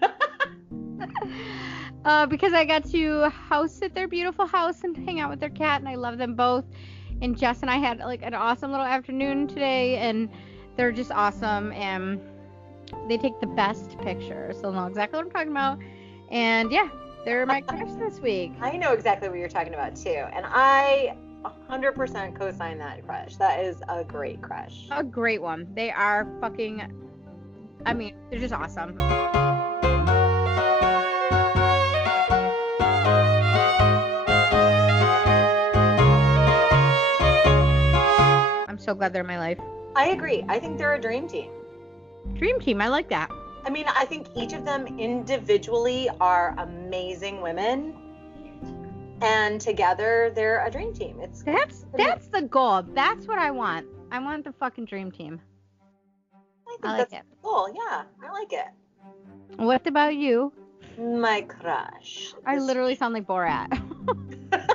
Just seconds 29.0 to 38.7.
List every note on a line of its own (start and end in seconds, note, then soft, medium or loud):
29.00 30.10 F4 medium
29.00 29.16 C#5 medium
29.09 29.24 F4 soft
29.09 29.24 G#4 soft
29.09 29.25 C#5 soft
29.09 29.25 F5 medium
29.34 29.51 C#3 medium
29.34 29.49 F4 medium
29.34 29.49 G#4 medium
29.34 29.49 C#5 medium
29.34 29.49 F5 soft
29.82 30.07 C#2 medium
29.82 29.98 F4 medium
29.82 29.98 G#4 soft
29.82 29.94 C5 medium
29.82 29.98 C#5 medium
29.82 29.98 F5 medium
30.07 30.55 F#2 medium
30.07 30.22 F#4 medium
30.07 32.52 F#4 medium
30.07 30.22 A#4 medium
30.07 30.48 A#4 medium
30.07 30.23 C#5 medium
30.07 30.23 F#5 medium
30.46 30.59 F5 medium
30.57 30.72 F#4 medium
30.57 30.72 A#4 soft
30.57 30.72 C#5 medium
30.57 30.84 D#5 medium
30.57 30.72 F#5 soft
30.81 30.97 F#3 medium
30.81 30.96 F#4 medium
30.81 30.97 A#4 soft
30.81 31.23 C#5 medium
30.81 30.97 C#5 medium
30.81 30.97 F#5 medium
31.21 31.31 C5 medium
31.31 31.39 F#2 medium
31.31 31.46 F#4 soft
31.31 31.46 A#4 soft
31.31 31.46 C#5 medium
31.31 31.55 C#5 medium
31.31 31.47 F#5 medium
31.55 32.03 F#2 medium
31.55 31.71 F#4 medium
31.55 31.71 A#4 medium
31.55 31.71 C#5 medium
31.55 31.95 C#5 medium
31.55 31.71 F#5 medium
31.94 32.07 D#5 medium
32.05 32.20 F#4 soft
32.05 32.20 A#4 soft
32.05 32.21 C#5 soft
32.05 32.30 F5 medium
32.05 32.21 F#5 medium
32.30 32.46 F#3 medium
32.30 32.45 F#4 medium
32.30 32.45 A#4 soft
32.30 32.82 A#4 medium
32.30 32.45 C#5 medium
32.30 32.45 F#5 medium
32.79 33.05 G2 medium
32.79 32.94 F#4 soft
32.79 33.05 G#4 medium
32.79 32.95 A#4 soft
32.79 32.95 C#5 medium
32.79 33.06 F5 medium
32.79 32.95 F#5 medium
33.04 33.53 G#2 medium
33.04 34.28 F#4 medium
33.04 33.19 F#4 medium
33.04 33.20 G#4 medium
33.04 33.20 C5 medium
33.04 33.42 D#5 medium
33.04 33.20 D#5 medium
33.43 33.57 F5 medium
33.53 33.68 F#4 soft
33.53 33.68 G#4 medium
33.53 33.69 C5 medium
33.53 33.69 D#5 medium
33.53 33.81 F#5 medium
33.79 33.95 G#2 medium
33.79 33.93 F#4 soft
33.79 33.94 G#4 medium
33.79 33.93 C5 soft
33.79 34.16 D#5 medium
33.79 33.94 D#5 medium
34.26 34.36 G#2 medium
34.26 34.42 F#4 medium
34.26 35.98 G#4 medium
34.26 34.42 G#4 medium
34.26 34.43 C5 medium
34.26 34.43 D#5 medium
34.26 34.51 F5 medium
34.51 35.00 G#2 medium
34.51 34.66 F#4 soft
34.51 34.66 G#4 medium
34.51 34.67 C5 medium
34.51 34.67 D#5 medium
34.51 34.90 D#5 medium
34.89 35.03 F5 medium
35.00 35.15 F#4 soft
35.00 35.15 G#4 soft
35.00 35.16 C5 soft
35.00 35.16 D#5 medium
35.00 35.25 F#5 medium
35.25 35.41 G#2 medium
35.25 35.40 F#4 medium
35.25 35.40 G#4 soft
35.25 35.41 C5 medium
35.25 35.60 D#5 medium
35.25 35.41 D#5 medium
35.73 35.99 G#2 medium
35.73 35.89 F#4 soft
35.73 35.89 G#4 medium
35.73 35.89 C5 medium
35.73 36.02 D#5 medium
35.73 35.89 D#5 medium
35.97 36.46 C#2 medium
35.97 36.13 F4 medium
35.97 36.13 G#4 medium
35.97 37.63 A#4 medium
35.97 36.13 C#5 medium
35.97 36.38 C#5 medium
35.97 36.13 F5 medium
36.37 36.76 D#5 medium
36.47 36.62 F4 medium
36.47 36.62 G#4 soft
36.47 36.62 C#5 medium
36.47 36.62 F5 medium
36.70 36.87 C#3 medium
36.70 36.86 F4 medium
36.70 36.86 G#4 medium
36.70 36.86 C#5 medium
36.70 36.86 F5 medium
36.74 37.22 C#5 medium
37.19 37.28 C#2 medium
37.19 37.35 F4 medium
37.19 37.35 G#4 medium
37.19 37.35 C#5 medium
37.19 37.48 D#5 medium
37.19 37.36 F5 medium
37.44 37.93 C#2 medium
37.44 37.59 F4 medium
37.44 37.60 G#4 medium
37.44 37.60 C#5 medium
37.44 38.44 C#5 medium
37.44 37.60 F5 medium
37.93 38.08 F4 medium
37.93 38.63 G#4 loud
37.93 38.09 G#4 medium
37.93 38.09 C#5 medium
37.93 38.09 F5 medium
38.18 38.34 C#3 medium
38.18 38.33 F4 medium
38.18 38.33 G#4 medium
38.18 38.34 C#5 medium
38.18 38.34 F5 medium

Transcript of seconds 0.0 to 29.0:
uh, because I got to house sit their beautiful house and hang out with their cat, and I love them both. And Jess and I had like an awesome little afternoon today, and they're just awesome, and they take the best pictures. So I know exactly what I'm talking about. And yeah, they're my crush this week. I know exactly what you're talking about too, and I 100% co-sign that crush. That is a great crush. A great one. They are fucking. I mean, they're just awesome.